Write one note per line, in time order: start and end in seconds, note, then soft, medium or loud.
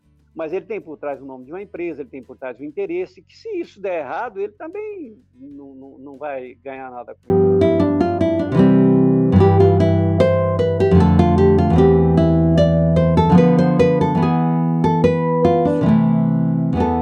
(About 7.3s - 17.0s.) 7.30 8.53 G2 soft
7.30 8.54 F3 soft
7.30 8.39 B3 soft
7.30 7.60 G4 medium
7.61 7.82 E4 medium
7.80 8.01 D4 medium
8.01 8.20 F4 medium
8.21 8.41 E4 medium
8.39 8.59 D4 medium
8.52 9.35 C3 medium
8.52 9.35 E3 soft
8.57 9.37 G3 soft
8.57 9.38 C4 medium
9.32 10.91 G2 medium
9.32 10.94 E3 soft
9.38 10.95 G3 soft
9.38 9.60 G4 medium
9.60 9.80 F4 medium
9.80 10.19 E4 medium
10.20 10.59 C5 loud
10.59 10.80 B4 medium
10.80 11.00 G4 medium
10.91 11.70 F2 medium
10.91 11.73 D3 soft
10.97 11.76 A3 soft
10.97 11.19 A4 medium
11.19 11.37 F4 medium
11.38 11.58 G4 medium
11.58 11.78 F4 medium
11.70 13.31 E2 medium
11.70 13.29 E3 soft
11.76 13.33 C4 soft
11.76 12.17 G4 medium
12.17 12.57 E4 medium
12.58 12.96 D5 medium
12.96 13.17 C5 medium
13.17 13.37 A4 medium
13.30 14.14 D3 medium
13.30 14.14 F3 medium
13.35 14.16 B3 medium
13.35 13.58 B4 medium
13.59 13.79 C5 medium
13.79 14.01 B4 medium
14.01 14.22 A4 medium
14.15 15.80 E3 soft
14.15 15.81 B3 soft
14.22 14.81 G#4 medium
14.84 15.03 A4 medium
15.04 15.43 B4 medium
15.45 15.66 F4 medium
15.65 15.87 D4 medium
15.81 16.73 C3 soft
15.81 16.74 E3 soft
15.86 16.76 A3 soft
15.86 16.76 E4 medium
16.73 17.01 E2 soft
16.73 17.01 E3 soft
16.77 17.01 B3 soft
16.77 17.01 A4 medium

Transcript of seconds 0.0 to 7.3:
mas ele tem por trás o nome de uma empresa, ele tem por trás o interesse, que se isso der errado, ele também não, não, não vai ganhar nada com